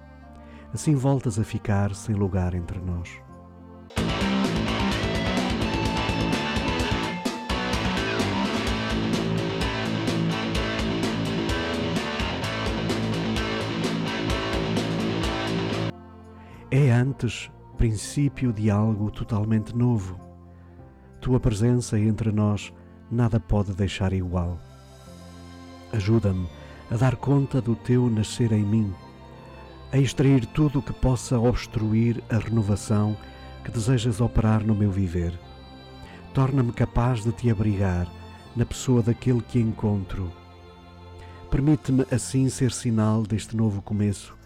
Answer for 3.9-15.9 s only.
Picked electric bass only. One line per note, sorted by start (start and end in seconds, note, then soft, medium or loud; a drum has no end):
3.97 4.08 A1 medium
4.09 4.20 A1 medium
4.22 4.43 C2 loud
4.46 4.56 A1 medium
4.56 4.67 A1 medium
4.68 4.79 A1 medium
4.80 4.91 C2 medium
4.92 5.03 A1 loud
5.04 5.15 A1 medium
5.16 5.26 A1 medium
5.27 5.49 B1 medium
5.50 5.61 A1 medium
5.62 5.73 A1 medium
5.74 5.85 A1 medium
5.86 5.96 A1 medium
5.97 6.08 A1 loud
6.09 6.20 A1 medium
6.21 6.32 A1 medium
6.34 6.55 D2 loud
6.56 6.67 A1 medium
6.68 6.79 E2 medium
6.80 muted picked electric bass stroke soft
6.92 7.02 A1 medium
7.50 7.72 B1 medium
7.74 7.84 A1 medium
7.85 7.96 B1 medium
7.97 8.19 A1 loud
8.21 8.31 G1 medium
8.32 8.43 C2 medium
8.45 8.55 D2 medium
8.57 8.67 A1 medium
8.67 8.87 A1 medium
8.91 9.11 A1 medium
9.16 9.56 A1 medium
9.62 9.81 A1 medium
9.86 10.05 A1 medium
10.09 10.49 A1 medium
10.56 10.95 A1 medium
11.03 11.43 A1 medium
11.49 11.89 E2 medium
11.97 12.17 D2 medium
12.20 12.40 F1 medium
12.45 12.64 A1 medium
12.66 12.86 A1 medium
12.90 13.30 A1 medium
13.36 13.56 A1 medium
13.61 13.80 A1 medium
13.84 14.24 A1 medium
14.30 14.70 A1 medium
14.76 15.17 A1 medium
15.24 15.64 A1 medium
15.71 15.90 A1 medium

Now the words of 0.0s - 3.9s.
Assim voltas a ficar sem lugar entre nós.